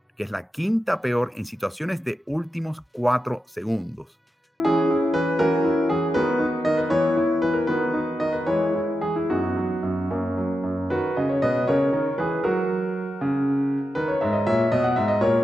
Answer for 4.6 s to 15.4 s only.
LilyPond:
<<
  \new Staff \with { instrumentName = "Grand piano" } { \time 6/8 \key b \major \tempo 4. = 79 << { gis'4 b'8 ais'4 gis'8 | b'4 dis''16 b'16 cis''4 b'16 ais'16 | b'4 dis''16 b'16 cis''4 gis'16 e'16 | fis'4. r4. |
<fis' b'>8 dis''16 cis''16 <b' dis''>8 <ais' cis''>4 <gis' b'>8 | <fis' ais'>2. | b'16 cis''16 e''16 dis''16 <cis'' e''>8 dis''16 fis''16 e''16 dis''16 <ais' cis''>8 | } \\ { <cis' e'>4. <cis' fis'>4. | <b fis'>4. <b e'>4. | <b fis'>4. <gis e'>4. | <b dis'>4. <ais cis'>4. |
r2. | r2. | r2. | } >> }
  \new Staff \with { instrumentName = "Grand piano" } { \clef bass \time 6/8 \key b \major e8 e'8 e8 e8 e'8 e8 | dis8 dis'8 dis8 e8 e'8 e8 | dis8 dis'8 dis8 e8 e'8 e8 | fis,8 fis8 fis,8 fis,8 fis8 fis,8 |
dis8 cis8 b,8 cis8 dis8 e8 | fis4. cis4. | dis8 gis,8 ais,8 b,8 gis,8 ais,8 | }
>>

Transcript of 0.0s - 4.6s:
que es la quinta peor en situaciones de últimos cuatro segundos.